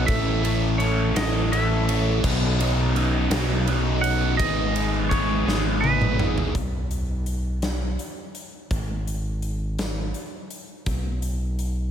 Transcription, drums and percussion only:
0.08 kick loud
0.08 ride loud
0.45 ride medium
0.80 ride medium
1.16 snare loud
1.16 ride loud
1.53 ride medium
1.89 ride medium
2.24 kick loud
2.24 crash loud
2.60 ride medium
2.96 ride medium
3.31 snare loud
3.31 ride loud
3.67 ride medium
4.04 ride medium
4.40 kick loud
4.40 ride loud
4.76 ride medium
5.11 kick medium
5.11 ride medium
5.48 snare medium
5.84 high tom medium
6.01 mid tom medium
6.19 mid tom loud
6.38 floor tom loud
6.55 kick loud
6.55 closed hi-hat medium
6.91 closed hi-hat medium
7.26 closed hi-hat medium
7.62 snare loud
7.62 closed hi-hat medium
7.99 closed hi-hat medium
8.35 closed hi-hat medium
8.71 kick loud
8.71 closed hi-hat medium
9.07 closed hi-hat medium
9.42 closed hi-hat medium
9.79 snare loud
9.79 closed hi-hat medium
10.14 closed hi-hat medium
10.50 closed hi-hat medium
10.86 kick loud
10.86 closed hi-hat medium
11.22 closed hi-hat medium
11.59 closed hi-hat medium

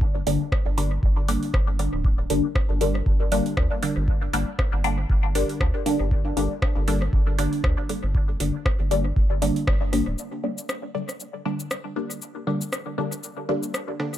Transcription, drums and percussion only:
0.01 kick loud
0.27 open hi-hat medium
0.52 kick loud
0.52 cross-stick medium
0.78 open hi-hat medium
1.03 kick loud
1.28 open hi-hat medium
1.43 open hi-hat soft
1.54 kick loud
1.54 cross-stick medium
1.79 open hi-hat medium
2.05 kick loud
2.30 open hi-hat medium
2.55 kick loud
2.55 cross-stick medium
2.81 open hi-hat medium
2.95 cross-stick soft
3.06 kick loud
3.32 open hi-hat medium
3.46 open hi-hat soft
3.57 kick loud
3.57 cross-stick medium
3.83 open hi-hat medium
4.08 kick loud
4.33 open hi-hat medium
4.59 kick loud
4.59 cross-stick medium
4.84 open hi-hat medium
5.10 kick loud
5.35 open hi-hat medium
5.49 open hi-hat soft
5.60 kick loud
5.60 cross-stick medium
5.86 open hi-hat medium
6.11 kick loud
6.37 open hi-hat medium
6.62 kick loud
6.62 cross-stick medium
6.88 open hi-hat medium
7.02 cross-stick soft
7.13 kick loud
7.39 open hi-hat medium
7.53 open hi-hat soft
7.64 kick loud
7.64 cross-stick medium
7.89 open hi-hat medium
8.15 kick loud
8.40 open hi-hat medium
8.66 kick loud
8.66 cross-stick medium
8.91 open hi-hat medium
9.16 kick loud
9.42 open hi-hat medium
9.56 open hi-hat soft
9.67 kick loud
9.67 cross-stick medium
9.93 cross-stick soft
9.93 open hi-hat medium
10.18 cabasa soft
10.58 cabasa soft
10.69 cross-stick medium
10.69 cabasa soft
11.09 cross-stick soft
11.09 cabasa soft
11.20 cabasa soft
11.60 cabasa soft
11.71 cross-stick medium
11.71 cabasa soft
12.11 cabasa soft
12.22 cabasa soft
12.61 cabasa soft
12.73 cross-stick medium
12.73 cabasa soft
13.12 cabasa soft
13.23 cabasa soft
13.63 cabasa soft
13.74 cross-stick medium
13.74 cabasa soft
14.00 cross-stick soft
14.14 cabasa soft

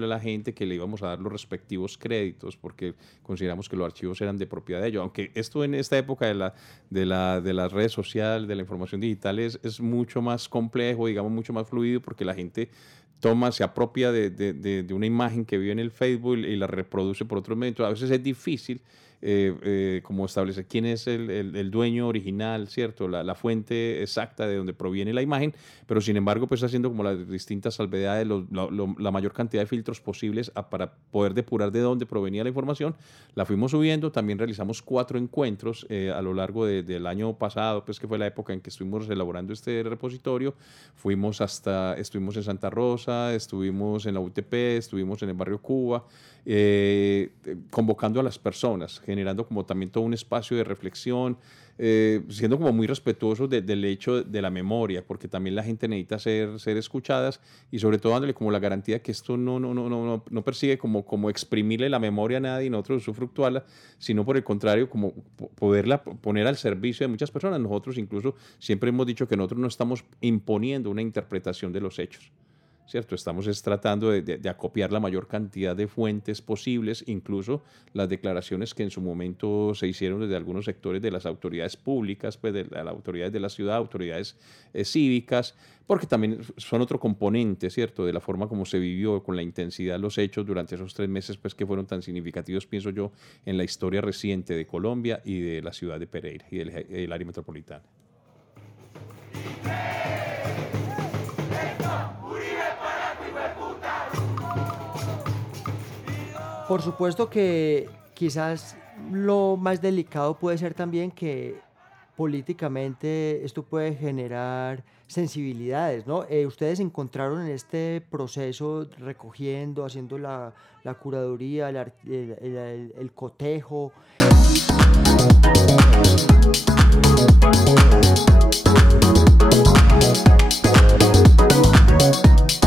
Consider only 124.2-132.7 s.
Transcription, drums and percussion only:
124.31 kick loud
124.31 closed hi-hat medium
124.31 crash medium
124.31 tambourine soft
124.44 closed hi-hat soft
124.55 open hi-hat loud
124.55 tambourine medium
124.69 closed hi-hat soft
124.69 tambourine soft
124.80 kick loud
124.80 clap loud
124.80 closed hi-hat medium
124.80 tambourine soft
124.94 closed hi-hat soft
125.05 open hi-hat loud
125.05 tambourine medium
125.19 closed hi-hat soft
125.19 tambourine soft
125.30 kick loud
125.30 closed hi-hat medium
125.30 tambourine soft
125.43 closed hi-hat soft
125.55 open hi-hat loud
125.55 tambourine medium
125.68 closed hi-hat soft
125.68 tambourine soft
125.80 kick loud
125.80 clap loud
125.80 closed hi-hat medium
125.93 finger snap medium
125.93 closed hi-hat soft
126.04 open hi-hat loud
126.04 tambourine medium
126.18 closed hi-hat soft
126.18 tambourine soft
126.29 kick loud
126.29 closed hi-hat medium
126.29 tambourine soft
126.42 closed hi-hat soft
126.54 open hi-hat loud
126.54 tambourine medium
126.67 closed hi-hat soft
126.67 tambourine soft
126.79 kick loud
126.79 clap loud
126.79 closed hi-hat medium
126.79 tambourine soft
126.92 closed hi-hat soft
127.04 finger snap medium
127.04 open hi-hat loud
127.04 tambourine medium
127.17 closed hi-hat soft
127.17 tambourine soft
127.28 kick loud
127.28 closed hi-hat medium
127.28 tambourine soft
127.42 closed hi-hat soft
127.53 open hi-hat loud
127.53 tambourine medium
127.67 open hi-hat medium
127.67 tambourine soft
127.78 kick loud
127.78 clap loud
127.78 closed hi-hat medium
127.78 tambourine soft
127.91 closed hi-hat soft
128.03 open hi-hat loud
128.03 tambourine medium
128.16 closed hi-hat soft
128.16 tambourine soft
128.27 kick loud
128.27 closed hi-hat medium
128.27 tambourine soft
128.41 closed hi-hat soft
128.52 open hi-hat loud
128.52 tambourine medium
128.66 closed hi-hat soft
128.66 tambourine soft
128.77 kick loud
128.77 clap loud
128.77 closed hi-hat medium
128.77 tambourine soft
128.90 closed hi-hat soft
129.02 open hi-hat loud
129.02 tambourine medium
129.15 closed hi-hat soft
129.15 tambourine soft
129.27 kick loud
129.27 closed hi-hat medium
129.27 tambourine soft
129.40 closed hi-hat soft
129.52 open hi-hat loud
129.52 tambourine medium
129.65 closed hi-hat soft
129.65 tambourine soft
129.76 kick loud
129.76 clap loud
129.76 closed hi-hat medium
129.90 finger snap medium
129.90 closed hi-hat soft
130.01 open hi-hat loud
130.01 tambourine medium
130.15 closed hi-hat soft
130.15 tambourine soft
130.26 kick loud
130.26 closed hi-hat medium
130.26 tambourine soft
130.39 finger snap medium
130.39 closed hi-hat soft
130.51 open hi-hat loud
130.51 tambourine medium
130.64 closed hi-hat soft
130.64 tambourine soft
130.76 kick loud
130.76 clap loud
130.76 closed hi-hat medium
130.89 closed hi-hat soft
131.00 finger snap medium
131.00 open hi-hat loud
131.00 tambourine medium
131.14 closed hi-hat soft
131.14 tambourine soft
131.25 kick loud
131.25 closed hi-hat medium
131.25 tambourine soft
131.39 closed hi-hat soft
131.50 finger snap medium
131.50 open hi-hat loud
131.50 tambourine medium
131.64 open hi-hat medium
131.64 tambourine soft
131.75 kick loud
131.75 clap loud
131.75 closed hi-hat medium
131.75 tambourine soft
131.88 closed hi-hat soft
132.00 open hi-hat loud
132.00 tambourine medium
132.13 closed hi-hat soft
132.13 tambourine soft
132.24 kick loud
132.24 closed hi-hat medium
132.24 tambourine soft
132.38 closed hi-hat soft
132.49 open hi-hat loud
132.49 tambourine medium
132.62 closed hi-hat soft
132.62 tambourine soft

